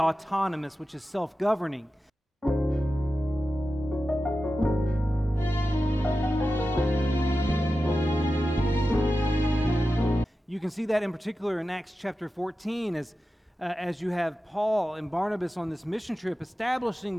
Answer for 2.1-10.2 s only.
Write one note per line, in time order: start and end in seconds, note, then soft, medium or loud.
2.42 3.50 C#3 soft
2.42 4.59 F3 soft
2.42 4.56 C#4 soft
2.42 4.59 C#4 soft
2.42 4.58 D#4 soft
2.42 4.60 D#4 medium
2.47 4.59 C#2 soft
2.47 3.88 F4 soft
2.47 3.89 C5 medium
3.91 4.09 F4 soft
3.91 4.08 C#5 soft
4.09 4.26 D#5 soft
4.25 4.43 G#4 soft
4.25 4.43 F5 soft
4.44 4.79 F4 soft
4.44 4.78 C#5 soft
4.58 6.74 G#1 medium
4.58 5.66 G#2 soft
4.58 6.75 F#3 medium
4.58 6.03 F#3 soft
4.58 6.75 G#3 medium
4.58 4.67 A#3 soft
4.58 6.75 A#3 soft
4.63 6.73 C4 soft
4.63 6.04 G#4 soft
4.63 6.05 A#4 medium
5.37 5.69 F4 medium
5.71 6.75 F#3 soft
5.71 6.74 C4 medium
5.71 6.43 D#4 medium
6.04 6.40 F#4 soft
6.04 6.40 D#5 soft
6.04 6.22 F5 soft
6.23 6.40 F#5 soft
6.40 6.59 D#4 soft
6.40 6.58 C5 soft
6.40 6.74 G#5 soft
6.45 6.79 F#4 medium
6.59 6.94 A#4 medium
6.75 7.45 C#2 medium
6.75 7.81 C#3 soft
6.75 8.90 C#3 soft
6.75 8.90 F3 medium
6.75 7.67 C4 medium
6.75 8.90 C4 medium
6.75 7.68 D#4 medium
6.75 8.90 D#4 medium
6.75 7.68 F4 medium
6.75 7.69 C5 medium
6.80 7.83 G#3 medium
6.80 7.83 C4 medium
6.80 7.85 F4 medium
7.49 8.53 D#2 medium
7.84 8.75 C#3 soft
7.84 8.90 C4 medium
7.84 8.76 D#4 soft
7.84 8.76 F4 soft
7.84 8.89 F4 medium
7.84 8.77 C5 soft
7.88 8.58 G#4 medium
8.57 8.90 G1 medium
8.57 8.94 A#4 medium
8.90 9.61 G#1 medium
8.90 9.96 G#2 soft
8.90 10.25 F#3 medium
8.90 10.25 G#3 soft
8.90 9.82 A#3 medium
8.90 10.25 A#3 medium
8.90 8.99 B3 soft
8.90 10.25 C4 medium
8.90 9.96 C4 medium
8.90 9.96 D#4 medium
8.90 9.83 F#4 medium
8.90 9.84 G#4 medium
8.95 9.86 C4 medium
8.95 9.65 G#4 medium
9.64 10.25 A#1 medium
9.64 10.02 F4 medium
9.98 10.25 F#3 medium
9.98 10.25 A#3 soft
9.98 10.25 C4 soft
9.98 10.25 F#4 soft
9.98 10.25 G#4 soft
10.03 10.25 D#4 medium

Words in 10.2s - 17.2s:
You can see that in particular in Acts chapter 14 as, uh, as you have Paul and Barnabas on this mission trip establishing